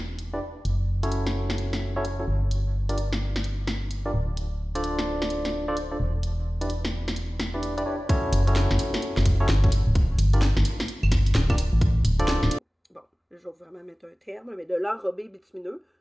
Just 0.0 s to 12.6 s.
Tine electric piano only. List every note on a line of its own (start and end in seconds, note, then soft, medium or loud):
0.33 0.38 D4 medium
0.33 0.38 E4 medium
0.33 0.38 G4 medium
0.33 0.38 B4 medium
0.33 0.38 D5 medium
1.03 1.93 C#4 medium
1.03 1.93 E4 medium
1.03 1.93 F#4 medium
1.03 1.93 A4 medium
1.03 1.93 C#5 medium
1.96 2.04 C#4 medium
1.96 2.04 E4 medium
1.96 2.04 F#4 medium
1.96 2.04 A4 medium
1.96 2.04 C#5 medium
2.19 2.24 C#4 medium
2.19 2.24 E4 medium
2.19 2.24 F#4 medium
2.19 2.24 A4 medium
2.19 2.24 C#5 medium
2.89 2.97 D4 medium
2.89 2.97 F4 medium
2.89 2.97 G4 medium
2.89 2.97 A#4 medium
2.89 2.97 D5 medium
4.05 4.10 D4 medium
4.05 4.10 F4 medium
4.05 4.10 G4 medium
4.05 4.10 A#4 medium
4.05 4.10 D5 medium
4.75 5.65 D4 medium
4.75 5.65 F4 medium
4.75 5.65 A4 medium
4.75 5.65 C5 medium
4.75 5.65 D5 loud
5.68 5.76 D4 medium
5.68 5.76 F4 medium
5.68 5.76 A4 medium
5.68 5.76 C5 medium
5.68 5.76 D5 loud
5.92 5.96 D4 medium
5.92 5.96 F4 medium
5.92 5.96 A4 medium
5.92 5.96 C5 medium
5.92 5.96 D5 medium
6.61 6.69 D4 medium
6.61 6.69 E4 medium
6.61 6.69 G4 medium
6.61 6.69 B4 medium
6.61 6.69 D5 medium
7.54 7.74 D4 medium
7.54 7.74 E4 medium
7.54 7.74 G4 medium
7.54 7.74 B4 medium
7.54 7.74 D5 medium
7.78 7.82 D4 medium
7.78 7.82 E4 medium
7.78 7.82 G4 medium
7.78 7.82 B4 medium
7.78 7.82 D5 medium
7.86 7.94 D4 medium
7.86 7.94 E4 medium
7.86 7.94 G4 medium
7.86 7.94 B4 medium
7.86 7.94 C#5 medium
8.09 8.41 C#4 loud
8.09 8.41 E4 medium
8.09 8.41 F#4 medium
8.09 8.41 A4 medium
8.09 8.41 C#5 loud
8.47 9.37 C#4 loud
8.47 9.37 E4 medium
8.47 9.37 F#4 medium
8.47 9.37 A4 medium
8.47 9.37 C#5 loud
9.40 9.48 C#4 loud
9.40 9.48 E4 medium
9.40 9.48 F#4 medium
9.40 9.48 A4 medium
9.40 9.48 C#5 loud
9.64 9.68 C#4 medium
9.64 9.68 E4 medium
9.64 9.68 F#4 medium
9.64 9.68 A4 medium
9.64 9.68 C#5 medium
10.33 10.41 D4 medium
10.33 10.41 F4 medium
10.33 10.41 G4 medium
10.33 10.41 A#4 medium
10.33 10.41 D5 medium
11.50 11.55 D4 medium
11.50 11.55 F4 medium
11.50 11.55 G4 medium
11.50 11.55 A#4 medium
11.50 11.55 D5 loud
12.20 12.59 D4 medium
12.20 12.59 F4 medium
12.20 12.59 A4 medium
12.20 12.59 C5 medium
12.20 12.59 D5 loud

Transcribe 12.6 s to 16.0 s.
Bon, je vais vraiment mettre un terme, mais de l'enrobé bitumineux